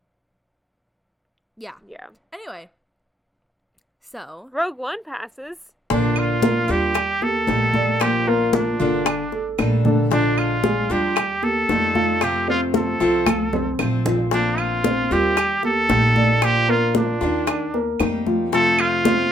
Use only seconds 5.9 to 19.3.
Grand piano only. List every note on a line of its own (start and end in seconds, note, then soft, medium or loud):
5.90 6.33 D3 medium
5.90 6.33 D4 medium
6.43 6.64 A#3 medium
6.43 6.64 A#4 medium
6.69 7.12 G3 medium
6.69 7.12 G4 medium
7.22 7.65 A#3 medium
7.22 7.65 G4 medium
7.75 8.18 D5 medium
8.27 8.70 A#3 medium
8.27 8.70 A#4 medium
8.80 9.23 D3 medium
8.80 9.23 D4 medium
9.33 9.76 A4 medium
9.85 10.07 D3 medium
9.85 10.07 D4 medium
10.11 10.54 D3 medium
10.11 10.55 D4 medium
10.64 10.85 G#3 medium
10.64 10.85 G#4 medium
10.90 11.33 G3 medium
10.90 11.33 G4 medium
11.42 11.86 A#3 medium
11.42 11.86 G4 medium
11.95 12.38 F4 medium
11.95 12.38 F5 medium
12.48 12.91 C4 medium
12.48 12.91 C5 medium
13.00 13.44 F3 medium
13.00 13.44 F4 medium
13.53 13.96 C4 medium
13.53 13.96 C5 medium
14.06 14.27 F3 medium
14.06 14.27 F4 medium
14.32 14.75 F3 medium
14.32 14.75 F4 medium
14.85 15.06 C4 medium
14.85 15.06 C5 medium
15.11 15.54 G3 medium
15.11 15.54 G4 medium
15.64 16.07 A#3 medium
15.64 16.07 G4 medium
16.16 16.59 D5 medium
16.68 17.11 A#3 medium
16.68 17.12 A#4 medium
17.21 17.64 D#3 medium
17.21 17.64 D4 medium
17.74 18.17 A#3 medium
17.74 18.17 A#4 medium
18.26 18.48 F3 medium
18.26 18.48 F4 medium
18.53 18.96 F3 medium
18.53 18.96 F4 medium
19.05 19.27 C4 medium
19.05 19.27 C5 medium